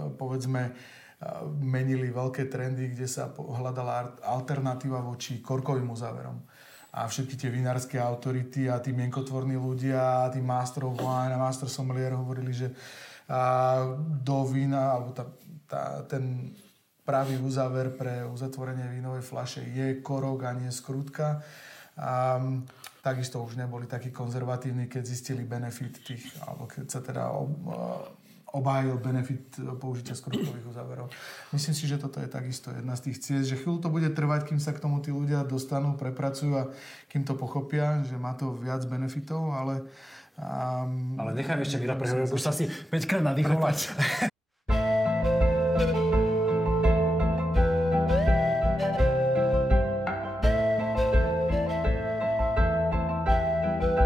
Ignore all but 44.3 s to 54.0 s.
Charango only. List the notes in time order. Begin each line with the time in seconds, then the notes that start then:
44.69 E4 A4 C5 E5 A5
45.05 E4 C5 E5 A5
45.22 E4 C5 A5
45.40 E4 A4 C5 E5 A5
45.75 E4 C5 E5 A5
45.94 E4 C5 A5
46.12 E4 A4 C5 E5 A5
46.47 E4 C5 E5 A5
46.66 E4 C5 A5
46.83 E4 A4 C5 E5 A5
47.19 E4 C5 E5 A5
47.38 E4 C5 A5
47.56 E4 G4 B4 E5 G5
47.91 E4 B4 E5 G5
48.08 E4 B4 G5
48.26 E4 G4 B4 E5 G5
48.61 E4 B4 E5 G5
48.82 E4 B4 G5
48.97 E4 G4 C5 E5 G5
49.35 E4 C5 E5 G5
49.52 E4 C5 G5
49.70 E4 G4 C5 E5 G5
50.06 E4 C5 E5 G5
50.23 E4 C5 G5
50.43 E4 A4 C5 E5 A5
50.79 E4 C5 E5 A5
50.95 E4 C5 A5
51.12 E4 A4 C5 E5 A5
51.48 E4 C5 E5 A5
51.66 E4 C5 A5
51.84 E4 A4 C5 E5 A5
52.20 E4 C5 E5 A5
52.39 E4 C5 A5
52.56 E4 A4 C5 E5 A5
52.91 E4 C5 E5 A5
53.09 E4 C5 A5
53.26 E4 G4 B4 E5 G5
53.62 E4 B4 E5 G5
53.80 E4 B4 G5
53.96 E4 G4 B4 E5 G5